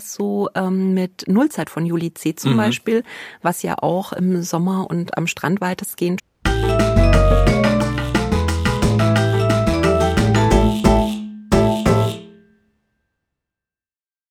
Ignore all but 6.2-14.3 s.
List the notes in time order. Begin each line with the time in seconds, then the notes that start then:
6.45 A1 G4 G5, high bongo, high conga, high timbale, long guiro, maracas
6.63 G3 G4 A4, high conga
6.69 E5 E6
6.79 high bongo, high conga, high timbale, short guiro, maracas
6.96 F#1 E3 E4 E5, high conga, short guiro, maracas
7.04 D#5 D#6
7.13 A#3 A#4 C#5, high bongo, high conga, low conga, high timbale, long guiro, maracas
7.30 A#3 A#4 C#5, high conga, low conga
7.43 B1 D#5, high bongo, low bongo, high conga, high timbale, low timbale, short guiro, maracas
7.48 C#5 C#6
7.64 D3 D4 D5 D6, high conga, high timbale, short guiro, maracas
7.80 D3 D4 D5, high bongo, long guiro, maracas
7.97 high bongo, high conga, high timbale
8.14 F3 F4 A4, high bongo, high conga, high timbale, short guiro, maracas
8.31 E2 G#3 G#4 B4, high bongo, high conga, short guiro, maracas
8.48 high bongo, high conga, high timbale, long guiro, maracas
8.65 B1 G#3 G#4 B4, high bongo, high conga, high timbale, maracas
8.82 A1, high bongo, low bongo, high conga, low timbale, short guiro, maracas
8.99 E3 E4 E5, high conga, high timbale, short guiro, maracas
9.16 G4 G5, high bongo, high conga, high timbale, long guiro, maracas
9.33 G3 G4 A4, high conga
9.40 E5 E6
9.50 high bongo, high conga, high timbale, short guiro, maracas
9.67 E2 E3 E4 E5, short guiro, maracas
9.73 D5 D6
9.83 G3 G4 A4 E5 E6, high bongo, high conga, low conga, high timbale, long guiro, maracas
10.00 G3 G4 A4 G5, high conga, low conga, maracas
10.17 A1, high bongo, low bongo, high conga, high timbale, low timbale, short guiro, maracas
10.34 E3 E4 A4 E5 A5, high conga, high timbale, short guiro, maracas
10.51 A1 E4 G4 A4 E5 G5 A5, low bongo, high conga, high timbale, long guiro, maracas
10.84 A1 E4 G4 A4 E5 G5 A5, low bongo, high conga, high timbale, maracas
11.52 A1 E4 G4 A4 E5 G5 A5, low bongo, high conga, high timbale, long guiro, maracas
11.86 A1 A3 E4 G4 A4 C5 E5 A5, low bongo, low conga, low timbale, long guiro, maracas